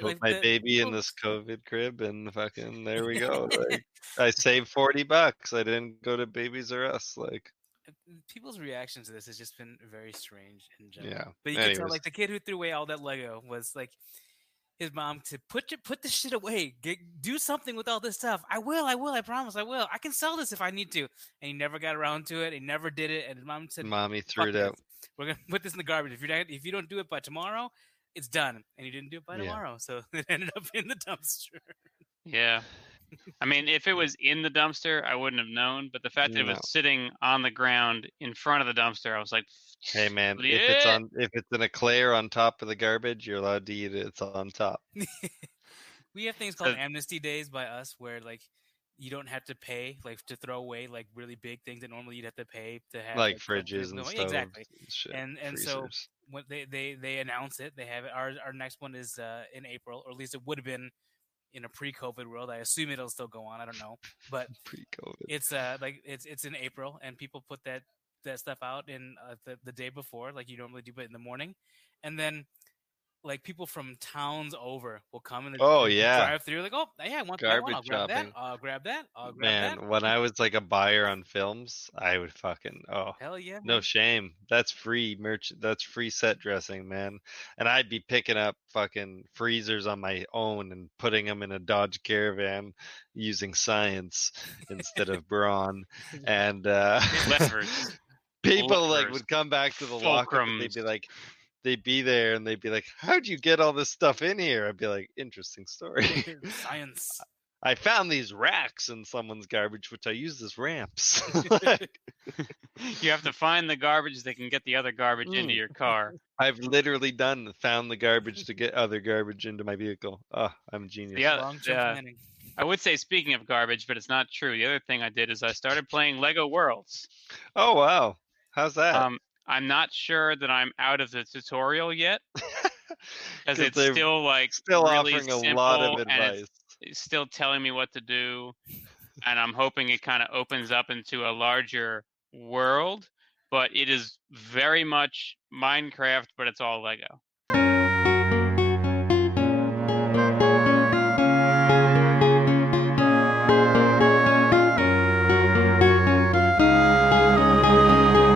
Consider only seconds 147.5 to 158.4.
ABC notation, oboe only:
X:1
M:7/8
L:1/8
Q:1/4=116
K:Db
V:1 name="Oboe"
B4 z3 | z3 c d2 f | f4 z3 | A2 c2 d2 f |
B4 d2 f | f3 e e3 |]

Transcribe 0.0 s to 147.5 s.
Put like my the- baby in this COVID crib, and fucking there we go. Like, I saved forty bucks. I didn't go to Babies R Us. Like, uh, uh, people's reaction to this has just been very strange in general. yeah. But you can tell, like the kid who threw away all that Lego was like his mom to put your, put this shit away. Get, do something with all this stuff. I will. I will. I promise. I will. I can sell this if I need to. And he never got around to it. He never did it. And his mom said, Mommy threw it out. We're gonna put this in the garbage. If you're not, if you don't do it by tomorrow, it's done." And he didn't do it by Yeah. tomorrow, so it ended up in the dumpster. Yeah. I mean, if it was in the dumpster, I wouldn't have known. But the fact that it No. was sitting on the ground in front of the dumpster, I was like, Hey man, if it's on if it's in a Claire on top of the garbage, you're allowed to eat it. It's on top. We have things called So- amnesty days by us, where like you don't have to pay like to throw away like really big things that normally you'd have to pay to have like something fridges and no- stuff. Exactly. Shit, And- and so- freezers. When they they they announce it, they have it. Our our next one is uh, in April, or at least it would have been in a pre-COVID world. I assume it'll still go on. I don't know, but pre-COVID. it's uh like it's it's in April, and people put that that stuff out in uh, the the day before, like you normally do, but in the morning, and then. Like people from towns over will come and Oh, yeah. drive through like oh yeah I want that one I'll Garbage grab that. I'll grab that I'll grab Man, when I was like a buyer on films, I would fucking oh hell yeah no man. shame. That's free merch. That's free set dressing, man. And I'd be picking up fucking freezers on my own and putting them in a Dodge Caravan using science instead of brawn. And uh, levers. people like would come back to the lockup and they'd be like they'd be there and they'd be like how'd you get all this stuff in here? I'd be like interesting story. Science. I found these racks in someone's garbage which i use as ramps. You have to find the garbage that can get the other garbage into Mm. your car. i've literally done found the garbage to get other garbage into my vehicle. Oh i'm a genius. Yeah, long term uh, I would say, speaking of garbage, but it's not true. The other thing I did is I started playing Lego Worlds. oh wow. How's that? Um, I'm not sure that I'm out of the tutorial yet because it's still like still really offering a lot of simple, and it's- advice it's still telling me what to do, and I'm hoping it kind of opens up into a larger world. But it is very much Minecraft, but it's all Lego.